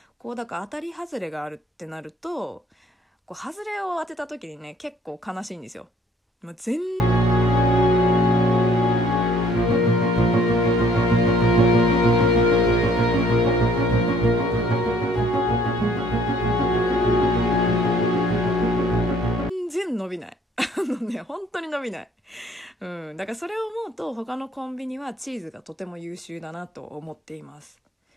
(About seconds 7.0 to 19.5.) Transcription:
<<
  \new Staff \with { instrumentName = "Violin section" } { \time 4/4 \key ges \lydian \tempo 4 = 96 aes'1 | bes'1~ | bes'1~ | bes'4 aes'2.~ |
aes'2.~ aes'8 r8 | }
  \new Staff \with { instrumentName = "Viola section" } { \time 4/4 \key ges \lydian << { ges'1 | f'1~ | f'1 | ges'1~ |
ges'2.~ ges'8 r8 | } \\ { des'1 | f16 des'16 bes16 des'16 f16 des'16 bes16 des'16 f16 des'16 bes16 des'16 f16 des'16 bes16 des'16 | f16 des'16 bes16 des'16 f16 des'16 bes16 des'16 f16 des'16 bes16 des'16 f16 des'16 bes16 des'16 | aes16 des'16 bes16 des'16 aes16 des'16 bes16 des'16 aes16 des'16 bes16 des'16 aes16 des'16 bes16 des'16 |
aes16 des'16 bes16 des'16 aes16 des'16 bes16 des'16 aes16 des'16 bes16 des'16 aes16 des'16 bes16 des'16 | } >> }
  \new Staff \with { instrumentName = "Cello section" } { \clef bass \time 4/4 \key ges \lydian bes,1 | bes,16 bes,16 bes,16 bes,16 bes,16 bes,16 bes,16 bes,16 bes,16 bes,16 bes,16 bes,16 bes,16 bes,16 bes,16 bes,16 | bes,16 bes,16 bes,16 bes,16 bes,16 bes,16 bes,16 bes,16 bes,16 bes,16 bes,16 bes,16 bes,16 bes,16 bes,16 bes,16 | bes,16 bes,16 bes,16 bes,16 bes,16 bes,16 bes,16 bes,16 bes,16 bes,16 bes,16 bes,16 bes,16 bes,16 bes,16 bes,16 |
bes,16 bes,16 bes,16 bes,16 bes,16 bes,16 bes,16 bes,16 bes,16 bes,16 bes,16 bes,16 bes,16 bes,16 bes,16 bes,16 | }
  \new Staff \with { instrumentName = "Double bass section" } { \clef bass \time 4/4 \key ges \lydian bes,,1 | bes,,16 r16 bes,,16 r16 bes,,16 r16 bes,,16 r16 bes,,16 r16 bes,,16 r16 bes,,16 r16 bes,,16 r16 | bes,,16 r16 bes,,16 r16 bes,,16 r16 bes,,16 r16 bes,,16 r16 bes,,16 r16 bes,,16 r16 bes,,16 r16 | bes,,16 r16 bes,,16 r16 bes,,16 r16 bes,,16 r16 bes,,16 r16 bes,,16 r16 bes,,16 r16 bes,,16 r16 |
bes,,16 r16 bes,,16 r16 bes,,16 r16 bes,,16 r16 bes,,16 r16 bes,,16 r16 bes,,16 r16 bes,,16 r16 | }
  \new Staff \with { instrumentName = "Synth drone" } { \clef bass \time 4/4 \key ges \lydian bes,,1 | bes,,1~ | bes,,1 | bes,,1~ |
bes,,1 | }
>>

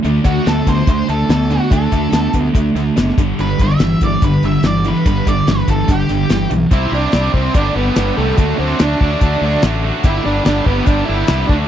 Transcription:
<<
  \new Staff \with { instrumentName = "Lead electric guitar" } { \time 4/4 \key g \major \tempo 4 = 144 r8 fis'8 a'8 c''8 c''8 a'8 a'8 fis'8 | a'4. r2 r8 | b'8 e''4 d''8 b'8 e''8 d''8 b'8 | b'8 d''8 b'8 a'8 g'4. r8 |
e'8 d'4 c'8 d'8 b4 a8 | a8 c'8 d'2 r4 | e'8 d'8 d'8 b8 d'8 e'4 d'8 | }
  \new Staff \with { instrumentName = "Distorted electric guitar" } { \clef bass \time 4/4 \key g \major <d a>8 <d a>8 <d b>8 <d b>8 <d a>8 <d a>8 <d b>8 <d b>8 | <d a>8 <d a>8 <d b>8 <d b>8 <d a>8 <d a>8 <d b>8 <g, d>8 | <g, d>8 <g, d>8 <g, e>8 <g, e>8 <g, d>8 <g, d>8 <g, e>8 <g, e>8 | <g, d>8 <g, d>8 <g, e>8 <g, e>8 <g, d>8 <g, d>8 <g, e>8 <g, e>8 |
<c g c' e' g'>8 <c g c' e' g'>8 <c g c' e' g'>8 <c g c' e' g'>8 <g, d g b d' g'>8 <g, d g b d' g'>8 <g, d g b d' g'>8 <g, d g b d' g'>8 | <d fis a d' fis'>8 <d fis a d' fis'>8 <d fis a d' fis'>8 <d fis a d' fis'>8 <d fis a d' fis'>8 <d fis a d' fis'>8 <d fis a d' fis'>8 <d fis a d' fis'>8 | <g, d g b d' g'>8 <g, d g b d' g'>8 <g, d g b d' g'>8 <g, d g b d' g'>8 <g, d g b d' g'>8 <g, d g b d' g'>8 <g, d g b d' g'>8 <d fis a d' fis'>8 | }
  \new Staff \with { instrumentName = "Distorted electric guitar" } { \clef bass \time 4/4 \key g \major <d a d'>1 | <d a d'>2.~ <d a d'>8 <g, d g>8~ | <g, d g>2.~ <g, d g>8 <g, d g>8~ | <g, d g>2.~ <g, d g>8 r8 |
r1 | r1 | r1 | }
  \new Staff \with { instrumentName = "Overdriven electric guitar" } { \clef bass \time 4/4 \key g \major <d a>8 <d a>8 <d b>8 <d b>8 <d a>8 <d a>8 <d b>8 <d b>8 | <d a>8 <d a>8 <d b>8 <d b>8 <d a>8 <d a>8 <d b>8 <g, d>8 | <g, d>8 <g, d>8 <g, e>8 <g, e>8 <g, d>8 <g, d>8 <g, e>8 <g, e>8 | <g, d>8 <g, d>8 <g, e>8 <g, e>8 <g, d>8 <g, d>8 <g, e>8 <g, e>8 |
<c g c'>8 <c g c'>8 <c g c'>8 <c g c'>8 <g, d g>8 <g, d g>8 <g, d g>8 <g, d g>8 | <d a d'>8 <d a d'>8 <d a d'>8 <d a d'>8 <d a d'>8 <d a d'>8 <d a d'>8 <d a d'>8 | <g, d g>8 <g, d g>8 <g, d g>8 <g, d g>8 <g, d g>8 <g, d g>8 <g, d g>8 <d a d'>8 | }
  \new Staff \with { instrumentName = "Fingered electric bass" } { \clef bass \time 4/4 \key g \major d,8 d,8 d,8 d,8 d,8 d,8 d,4 | d,8 d,8 d,8 d,8 d,8 d,8 fis,,8 g,,8 | g,,8 g,,8 g,,8 g,,8 g,,8 g,,8 g,,4 | g,,8 g,,8 g,,8 g,,8 g,,8 g,,8 g,,8 b,,8 |
c,8 c,8 c,8 c,8 g,,8 g,,8 g,,8 c,8 | d,8 d,8 d,8 d,8 d,8 d,8 a,,4 | g,,8 g,,8 g,,8 g,,8 g,,8 g,,8 c,8 d,8 | }
  \new DrumStaff \with { instrumentName = "Drums" } \drummode { \time 4/4 hh8 <hh bd>8 <hh sn>8 <hh bd>8 <hh bd>8 hh8 <hh sn>16 sn16 hh8 | <hh bd>8 <hh bd>8 <hh sn>8 <hh bd>8 <hh bd>8 <hh sn>8 <hh sn>16 sn16 <hh bd>8 | hh8 <hh bd>8 <hh sn>8 <hh bd>8 <hh bd>8 hh8 <hh sn>8 hh8 | <hh bd>8 <hh bd>8 <hh sn>8 <hh bd>8 <hh bd>8 <hh sn>8 <hh sn>8 hh8 |
<hh bd>8 sn8 <hh sn>8 bd8 <hh bd>4 <hh sn>4 | <hh bd>4 <hh sn>8 bd8 <hh bd>4 <hh sn>4 | <hh bd>4 <hh sn>8 bd8 <hh bd>4 <hh sn>8 bd8 | }
>>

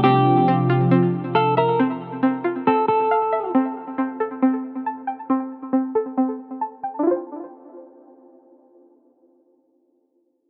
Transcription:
<<
  \new Staff \with { instrumentName = "Clean electric guitar" } { \time 4/4 \key d \minor \tempo 4 = 137 g'2 r4 a'8 bes'8 | r2 a'8 a'4. | r1 | r1 |
r1 | r1 | }
  \new Staff \with { instrumentName = "Synth pluck" } { \time 4/4 \key d \minor c'4 c'8 f'8 c'4 f''8 e''8 | c'4 c'8 f'8 c'4 f''8 e''8 | c'4 c'8 a'8 c'4 a''8 g''8 | c'4 c'8 a'8 c'4 a''8 g''8 |
<d' e' f' c''>1~ | <d' e' f' c''>1 | }
  \new Staff \with { instrumentName = "Analog synth pad" } { \time 4/4 \key d \minor <c f d' f'>1 | r1 | r1 | r1 |
r1 | r1 | }
>>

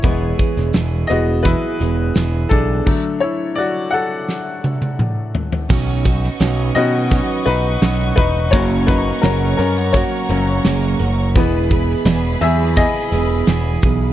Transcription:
<<
  \new Staff \with { instrumentName = "String section" } { \time 4/4 \key b \major \tempo 4 = 85 << { r1 | r1 | cis'''1~ | cis'''1 |
b''1 | } \\ { r1 | r1 | <b' dis'' fis''>1 | <cis'' fis'' ais''>1 |
<e' gis' b'>1 | } >> }
  \new Staff \with { instrumentName = "Upright piano" } { \time 4/4 \key b \major <e' cis''>4. <fis' dis''>8 <e' b'>4. <d' a'>8~ | <d' a'>8 <e' cis''>8 <fis' d''>8 <a' fis''>2 r8 | r4. <fis' dis''>4 <dis' b'>4 <dis' b'>8 | <fis' cis''>8 <dis' b'>8 <cis' ais'>8 <cis' ais'>8 <fis' cis''>4. r8 |
r4. <gis' e''>8 <gis' dis''>2 | }
  \new Staff \with { instrumentName = "Upright piano" } { \clef bass \time 4/4 \key b \major <e gis b>8 r4 <e gis b>8 r2 | <d fis a>4. r2 r8 | r4. <dis b cis'>2~ <dis b cis'>8 | <fis ais cis'>8 r2 <fis ais cis'>8 r4 |
<e gis b>4. r2 r8 | }
  \new Staff \with { instrumentName = "Steel-string acoustic guitar" } { \time 4/4 \key b \major <e b e' gis'>8 <b e' gis'>8 <e b e' gis'>8 <b e' gis'>8 <e b e' gis'>8 <b e' gis'>8 <e b e' gis'>8 <b e' gis'>8 | r1 | <b, fis cis' dis' fis'>8 <cis' dis' fis'>8 <b, fis cis' dis' fis'>8 <cis' dis' fis'>8 <fis cis' dis' fis'>8 <cis' dis' fis'>8 <b, fis cis' dis' fis'>8 <cis' dis' fis'>8 | <fis, cis fis ais cis' ais'>8 <fis ais cis' ais'>8 <fis, cis fis ais cis' ais'>8 <fis ais cis' ais'>8 <fis ais cis' ais'>8 <fis ais cis' ais'>8 <fis, cis fis ais cis' ais'>8 <fis ais cis' ais'>8 |
<e b e' gis'>8 <b e' gis'>8 <e b e' gis'>8 <b e' gis'>8 <e b e' gis'>8 <b e' gis'>8 <e b e' gis'>8 <b e' gis'>8 | }
  \new Staff \with { instrumentName = "Picked electric bass" } { \clef bass \time 4/4 \key b \major e,,8 r16 e,,16 e,,8 e,,8. r16 e,,8 e,,8 b,,8 | r1 | b,,4 b,,8 b,8. r16 b,,8 b,,8 e,,8 | fis,,4 fis,,8 fis,8. r16 fis,,8 fis,,8 fis,,8 |
e,,4 e,,8 e,8. r16 e,,8 e,,8 b,,8 | }
  \new DrumStaff \with { instrumentName = "Drums" } \drummode { \time 4/4 <hh bd>8 <hh bd>16 sn16 <hh sn>8 hh8 <hh bd>8 hh8 <hh sn>8 <hh bd>8 | <cymc bd>4 r4 sn8 tommh16 tommh16 toml8 tomfh16 tomfh16 | <cymc bd>8 <hh bd>16 sn16 <hh sn>8 hh8 <hh bd>8 hh8 <hh sn>16 hh16 <hh bd>8 | <hh bd>8 <hh bd>8 <hh sn>8 hh16 hh16 <hh bd>8 hh8 <hh sn>16 hh16 hh8 |
<hh bd>8 <hh bd>8 <hh sn>8 hh16 hh16 <hh bd>8 hh8 <hh sn>8 <hh bd>8 | }
>>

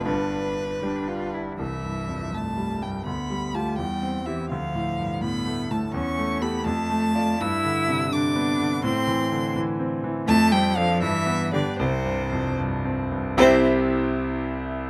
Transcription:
<<
  \new Staff \with { instrumentName = "Violin" } { \time 6/8 \key c \major \tempo 4. = 82 b'2~ b'8 r8 | e''4. a''4 g''8 | b''4 a''8 g''4 e''8 | f''4. b''4 a''8 |
cis'''4 b''8 a''4. | e'''4. d'''4. | c'''4. r4. | a''8 g''8 f''8 e''4 d''8 |
c''4. r4. | c''8 r2 r8 | }
  \new Staff \with { instrumentName = "Cello" } { \time 6/8 \key c \major d'4. d'8 f'8 e'8 | e4. a4 g8 | b4 a8 g4 e8 | f4. b4 a8 |
cis'4 b8 a4. | e'4. d'4. | c'4. r4. | a8 g8 f8 e4 d8 |
c4. r4. | c'8 r2 r8 | }
  \new Staff \with { instrumentName = "Grand piano" } { \clef bass \time 6/8 \key c \major <g,, g,>4. <g d' g'>4. | c,8 g,8 f,8 g,8 g8 g,8 | d,8 g8 <f' g'>8 e,8 c'8 <e' g'>8 | d,8 a,8 g,8 a,8 a8 a,8 |
e,8 a8 <g' a'>8 f,8 a8 <f' d''>8 | g,8 d8 c8 d8 b8 d8 | a,8 e8 d8 e8 c'8 e8 | f,8 c'8 <d' a'>8 g,8 b8 <d' g'>8 |
c,8 g,8 f,8 g,8 c'8 g,8 | <c, c c' e' g' e''>8 r2 r8 | }
>>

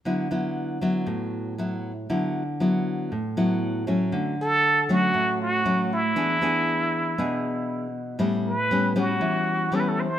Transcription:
<<
  \new Staff \with { instrumentName = "Muted trumpet" } { \time 4/4 \key d \major \tempo 4 = 118 r1 | r1 | r8 a'4 fis'4 fis'4 e'8~ | e'2.~ e'8 r8 |
r8 b'4 fis'4. a'32 b'32 a'16 c''8 | }
  \new Staff \with { instrumentName = "Nylon-string guitar" } { \time 4/4 \key d \major << { <fis b e'>8 <fis b e'>4 <fis b e'>4. <fis b e'>8 r8 | <fis b e'>8 r8 <fis b e'>4 r8 <fis b e'>4 <fis a cis'>8~ | <fis a cis'>8 r4 <fis a cis'>4. <fis a cis'>8 r8 | <b d' gis'>8 <b d' gis'>4. <b d' gis'>4. r8 |
<g b cis'>8 r8 <g b cis'>8 <g b cis'>4. <g b cis'>8 r8 | } \\ { d2 a,2 | d2 a,2 | d2 a,2 | e2 b,2 |
a,2 e2 | } >> }
>>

